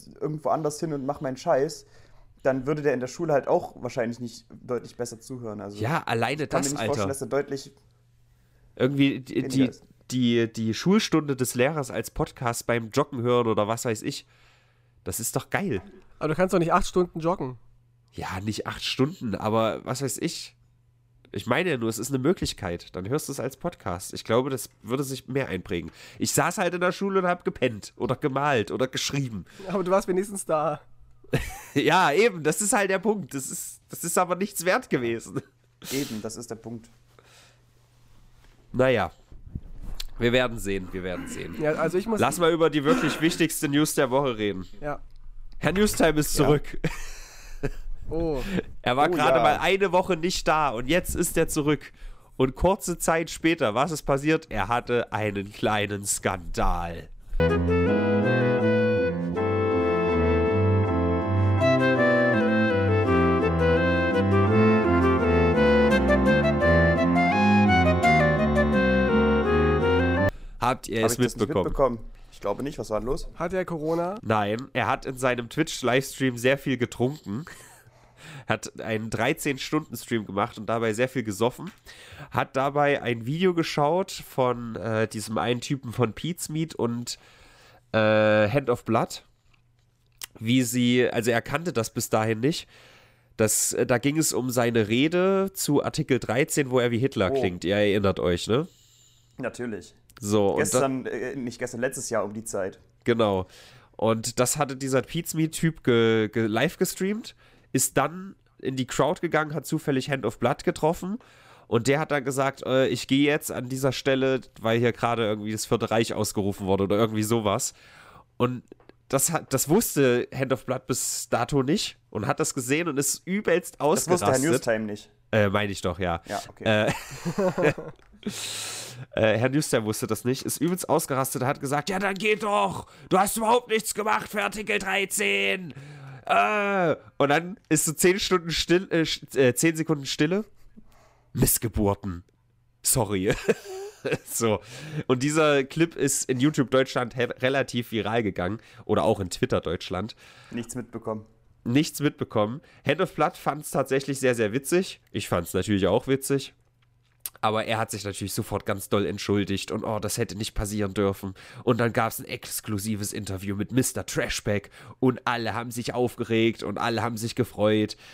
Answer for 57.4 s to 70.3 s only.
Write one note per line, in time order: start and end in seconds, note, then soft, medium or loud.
57.40 57.52 E2 medium
57.49 57.88 F2 soft
57.49 57.84 F2 soft
57.49 57.55 G#4 medium
57.68 57.88 A4 medium
57.86 58.23 G#2 medium
57.86 58.21 G#2 soft
57.86 58.58 G#3 soft
57.86 58.58 B3 soft
57.86 58.58 E4 soft
57.86 58.22 B4 medium
58.23 58.61 B2 soft
58.23 58.58 B2 soft
58.23 58.43 C5 medium
58.41 58.60 B4 medium
58.60 58.98 A2 soft
58.60 58.96 A2 soft
58.60 59.08 B4 medium
58.99 59.32 F2 soft
58.99 59.35 F2 soft
59.35 59.72 G2 soft
59.35 59.70 G2 soft
59.35 60.07 A3 soft
59.35 60.08 C4 soft
59.35 60.08 E4 soft
59.35 61.20 A4 medium
59.73 60.10 F2 soft
59.73 60.07 F2 soft
60.11 60.48 E2 soft
60.11 60.45 E2 soft
60.11 60.83 A3 soft
60.11 60.83 C4 soft
60.11 60.83 E4 soft
60.49 60.86 G2 soft
60.49 60.83 G2 soft
60.86 61.23 F2 soft
60.86 61.20 F2 soft
60.86 61.57 A3 soft
60.86 61.56 C4 soft
60.86 61.57 E4 soft
61.24 61.57 G2 soft
61.24 61.60 G2 soft
61.58 61.99 C3 soft
61.58 61.94 C3 soft
61.58 64.44 C4 soft
61.58 64.44 E4 soft
61.58 61.78 E5 medium
61.80 61.97 C5 medium
61.97 62.30 B2 soft
61.97 62.36 B2 medium
61.97 62.35 D5 medium
62.34 62.67 A2 soft
62.34 62.70 A2 medium
62.34 62.42 C5 medium
62.41 62.50 B4 medium
62.48 62.72 C5 medium
62.70 63.02 G2 soft
62.70 63.06 G2 medium
62.70 62.90 B4 medium
62.89 63.05 A4 medium
63.06 63.38 F2 soft
63.06 63.41 F2 medium
63.06 63.41 G4 medium
63.41 63.73 E2 soft
63.41 63.79 E2 soft
63.41 63.47 A4 medium
63.59 63.78 B4 medium
63.77 64.09 F2 soft
63.77 64.13 F2 medium
63.77 64.13 C5 medium
64.13 64.45 G2 soft
64.13 64.49 G2 medium
64.13 64.20 B4 medium
64.31 64.48 G4 medium
64.44 67.25 A3 soft
64.44 67.26 C4 soft
64.44 67.27 F4 soft
64.49 64.81 A2 medium
64.49 64.84 A2 medium
64.49 64.86 A4 medium
64.85 65.17 F2 medium
64.85 65.20 F2 medium
64.85 65.02 F4 medium
65.02 65.19 G4 medium
65.20 65.52 E2 medium
65.20 65.55 E2 medium
65.20 65.25 A#4 medium
65.24 65.55 A4 medium
65.55 65.87 D2 medium
65.55 65.93 D2 medium
65.55 65.90 B4 medium
65.91 66.23 C2 medium
65.91 66.29 C2 medium
65.91 65.97 C5 medium
66.08 66.14 D5 medium
66.26 66.58 D2 soft
66.26 66.62 D2 medium
66.26 66.43 C5 medium
66.43 66.49 E5 medium
66.60 66.93 E2 medium
66.60 66.96 E2 medium
66.60 66.95 D5 medium
66.97 67.29 F2 soft
66.97 67.32 F2 medium
66.97 67.03 E5 medium
67.15 67.34 F5 medium
67.29 67.64 G#2 medium
67.29 67.70 G#2 medium
67.29 70.13 C4 soft
67.29 70.14 F#4 soft
67.29 67.67 G#5 medium
67.67 68.03 F2 medium
67.67 68.00 F2 soft
67.67 67.85 F#5 medium
67.85 67.91 D#5 medium
68.03 68.38 D#2 medium
68.03 68.35 D#2 soft
68.03 68.22 F5 medium
68.20 68.38 D5 medium
68.38 68.70 D2 medium
68.38 68.76 D2 medium
68.38 68.44 D#5 medium
68.56 68.62 D5 medium
68.72 69.09 C2 medium
68.72 69.06 C2 soft
68.72 69.10 C5 medium
69.09 69.42 D2 soft
69.09 69.45 D2 medium
69.09 69.44 A#4 medium
69.44 69.78 D#2 soft
69.44 69.82 D#2 medium
69.44 69.80 G#4 medium
69.81 70.15 F2 soft
69.81 70.20 F2 medium
69.81 70.01 A#4 medium
70.00 70.19 C5 medium
70.15 70.29 G2 soft
70.15 70.29 G2 medium
70.15 70.29 C4 soft
70.15 70.29 D4 soft
70.15 70.29 D5 medium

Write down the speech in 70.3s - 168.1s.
Habt ihr Hab es mitbekommen? mitbekommen? Ich glaube nicht. Was war denn los? Hat er Corona? Nein, er hat in seinem Twitch-Livestream sehr viel getrunken. hat einen 13-Stunden-Stream gemacht und dabei sehr viel gesoffen. Hat dabei ein Video geschaut von äh, diesem einen Typen von Pete's Meat und äh, Hand of Blood. Wie sie, also er kannte das bis dahin nicht. Das, äh, da ging es um seine Rede zu Artikel 13, wo er wie Hitler oh. klingt. Ihr erinnert euch, ne? Natürlich. So, gestern, da, äh, nicht gestern, letztes Jahr um die Zeit. Genau. Und das hatte dieser Pizmeet-Typ ge, ge, live gestreamt, ist dann in die Crowd gegangen, hat zufällig Hand of Blood getroffen und der hat dann gesagt, äh, ich gehe jetzt an dieser Stelle, weil hier gerade irgendwie das Vierte Reich ausgerufen wurde oder irgendwie sowas. Und das, hat, das wusste Hand of Blood bis dato nicht und hat das gesehen und ist übelst ausgerastet. Das wusste Herr Newstime nicht. Äh, meine ich doch, ja. Ja, okay. Äh, äh, Herr Newstime wusste das nicht, ist übelst ausgerastet, hat gesagt, ja, dann geht doch, du hast überhaupt nichts gemacht für Artikel 13. Äh, und dann ist so 10 Stunden still, äh, 10 äh, Sekunden Stille. Missgeburten. Sorry. so. Und dieser Clip ist in YouTube Deutschland relativ viral gegangen. Oder auch in Twitter Deutschland. Nichts mitbekommen. Nichts mitbekommen. Hand of Blood fand es tatsächlich sehr, sehr witzig. Ich fand es natürlich auch witzig. Aber er hat sich natürlich sofort ganz doll entschuldigt und oh, das hätte nicht passieren dürfen. Und dann gab es ein exklusives Interview mit Mr. Trashback und alle haben sich aufgeregt und alle haben sich gefreut.